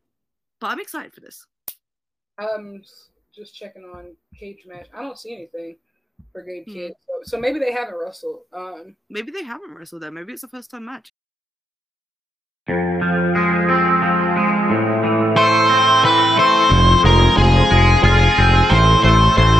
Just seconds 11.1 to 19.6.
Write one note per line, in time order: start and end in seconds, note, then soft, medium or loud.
12.68 14.36 F2 medium
13.01 14.01 F3 medium
13.35 14.35 G#3 medium
13.69 15.69 C4 medium
14.02 14.69 F3 medium
14.36 14.70 G#3 medium
14.70 16.37 A2 medium
15.03 16.02 E3 medium
15.36 16.35 A3 medium
15.36 16.04 C5 medium
15.69 16.70 C4 medium
16.03 16.70 E3 medium
16.03 16.39 B4 medium
16.36 16.70 A3 medium
16.36 17.01 C5 medium
16.69 16.94 F1 medium
16.69 18.37 F2 medium
17.03 17.27 F1 medium
17.03 17.70 G#3 medium
17.03 17.36 A#4 medium
17.37 17.61 F1 medium
17.37 18.71 F3 medium
17.37 18.00 G#4 medium
17.71 17.94 F1 medium
17.71 18.71 G#3 medium
18.03 18.27 F1 medium
18.03 18.71 F4 medium
18.03 18.73 G#4 medium
18.38 18.61 F1 medium
18.38 18.71 C4 medium
18.70 18.94 A1 medium
18.70 19.59 A2 medium
18.70 19.01 C5 medium
19.04 19.27 A1 medium
19.04 19.59 A3 medium
19.04 19.36 C5 medium
19.38 19.59 A1 medium
19.38 19.59 E3 medium
19.38 19.59 C5 medium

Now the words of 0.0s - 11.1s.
But I'm excited for this. Um, just checking on cage match. I don't see anything for Gabe Hmm. Kidd. So, so maybe they haven't wrestled. Um, Maybe they haven't wrestled there. Maybe it's a first time match.